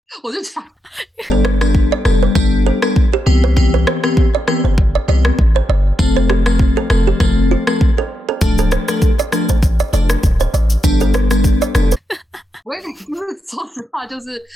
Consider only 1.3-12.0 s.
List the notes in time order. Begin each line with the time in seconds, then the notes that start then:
Already playing: G1 G3 B3 D4 A4
1.32 A4
1.45 B4, cross-stick
1.61 G3 B3 D4 A4, cross-stick
1.75 kick
1.92 D5
2.05 F1 G3 B3 D4 A4, cross-stick
2.23 B4
2.35 G1 G3 B3 D4 A4, kick
2.66 A4
2.82 G3 B3 D4 A4, cross-stick
2.96 kick
3.13 G4
3.26 C2 E3 B3 C4 G4
3.44 B4
3.56 E3 B3 C4 G4, kick
3.74 B4
3.87 C5, cross-stick
4.03 E3 B3 C4 G4, cross-stick
4.17 kick
4.35 D5
4.47 E3 B3 C4 G4, cross-stick
4.64 G1 C5
4.78 kick
4.95 D5
5.08 C2 E3 B3 C4 G4 D5
5.25 cross-stick
5.39 A1, kick
5.56 C5
5.69 G1 D5
5.99 F1 F3 A3 C4 A4, kick
6.17 C5
6.30 G4, cross-stick
6.46 F3 A3 C4 A4, cross-stick
6.59 kick
6.77 A4
6.90 F1 F3 A3 C4 A4, cross-stick
7.07 G4
7.20 F1 F3 A3 C4 A4, kick, cross-stick
7.51 F4
7.67 F3 A3 C4 A4, cross-stick
7.81 kick
7.98 A4
8.29 A4
8.41 D1 F3 A3 D4 A4, kick, shaker
8.58 A4, shaker
8.71 C5, cross-stick, shaker
8.88 F3 A3 D4 A4, cross-stick, shaker
9.02 kick, shaker
9.19 D5, shaker
9.32 F3 A3 D4 A4, cross-stick, shaker
9.49 A1 C5, shaker
9.63 kick, shaker
9.80 D5, shaker
9.93 F1 F3 A3 D4 A4 D5, shaker
10.10 cross-stick, shaker
10.23 D1, kick, shaker
10.40 C5, shaker
10.54 A1 D5, shaker
10.70 shaker
10.84 G1 G3 B3 D4 A4, kick, shaker
11.00 A4, shaker
11.14 B4, cross-stick, shaker
11.31 G3 B3 D4 A4, cross-stick, shaker
11.44 kick, shaker
11.62 D5, shaker
11.74 F1 G3 B3 D4 A4, cross-stick, shaker
11.92 B4, shaker